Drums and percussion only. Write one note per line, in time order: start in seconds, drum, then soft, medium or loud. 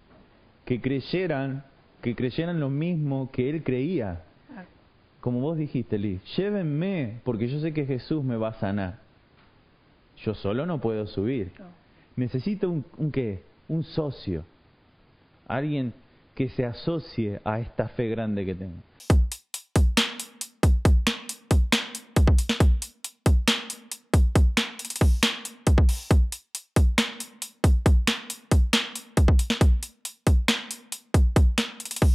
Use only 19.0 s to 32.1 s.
19.10 kick loud
19.10 closed hi-hat medium
19.32 closed hi-hat medium
19.54 closed hi-hat medium
19.76 kick medium
19.76 closed hi-hat medium
19.97 finger snap loud
19.97 snare loud
19.97 closed hi-hat medium
20.20 closed hi-hat medium
20.41 closed hi-hat medium
20.63 kick loud
20.63 closed hi-hat medium
20.85 kick loud
20.85 closed hi-hat medium
21.07 finger snap medium
21.07 snare medium
21.07 closed hi-hat medium
21.29 closed hi-hat medium
21.51 kick medium
21.51 closed hi-hat medium
21.72 finger snap loud
21.72 snare loud
21.72 closed hi-hat medium
21.95 closed hi-hat medium
22.16 kick loud
22.16 closed hi-hat medium
22.27 kick loud
22.38 closed hi-hat medium
22.49 snare medium
22.60 kick loud
22.60 closed hi-hat medium
22.82 closed hi-hat medium
23.04 closed hi-hat medium
23.26 kick medium
23.26 closed hi-hat medium
23.48 finger snap medium
23.48 snare loud
23.48 closed hi-hat medium
23.70 closed hi-hat medium
23.92 closed hi-hat medium
24.14 kick loud
24.14 closed hi-hat medium
24.35 kick loud
24.35 closed hi-hat medium
24.57 finger snap medium
24.57 snare medium
24.57 closed hi-hat medium
24.79 closed hi-hat soft
24.85 closed hi-hat medium
24.90 closed hi-hat medium
24.96 closed hi-hat medium
25.01 kick medium
25.01 open hi-hat medium
25.23 finger snap loud
25.23 snare loud
25.23 closed hi-hat medium
25.45 closed hi-hat medium
25.67 kick medium
25.67 closed hi-hat medium
25.78 kick loud
25.89 open hi-hat medium
26.11 kick loud
26.11 closed hi-hat medium
26.32 closed hi-hat medium
26.55 closed hi-hat medium
26.76 kick medium
26.76 closed hi-hat medium
26.98 finger snap loud
26.98 snare loud
26.98 closed hi-hat medium
27.20 closed hi-hat medium
27.42 closed hi-hat medium
27.64 kick loud
27.64 closed hi-hat medium
27.86 kick loud
27.86 closed hi-hat medium
28.07 finger snap medium
28.07 snare medium
28.07 closed hi-hat medium
28.30 closed hi-hat medium
28.51 kick medium
28.51 closed hi-hat medium
28.73 finger snap medium
28.73 snare loud
28.73 closed hi-hat medium
28.95 closed hi-hat medium
29.17 kick medium
29.17 closed hi-hat medium
29.28 kick loud
29.39 closed hi-hat medium
29.50 snare medium
29.61 kick loud
29.61 closed hi-hat medium
29.83 closed hi-hat medium
30.05 closed hi-hat medium
30.27 kick medium
30.27 closed hi-hat medium
30.48 finger snap medium
30.48 snare loud
30.48 closed hi-hat medium
30.71 closed hi-hat medium
30.92 closed hi-hat medium
31.14 kick loud
31.14 closed hi-hat medium
31.36 kick loud
31.36 closed hi-hat medium
31.58 finger snap medium
31.58 snare medium
31.58 closed hi-hat medium
31.80 closed hi-hat soft
31.85 closed hi-hat medium
31.91 closed hi-hat medium
31.96 closed hi-hat medium
32.02 kick medium
32.02 open hi-hat medium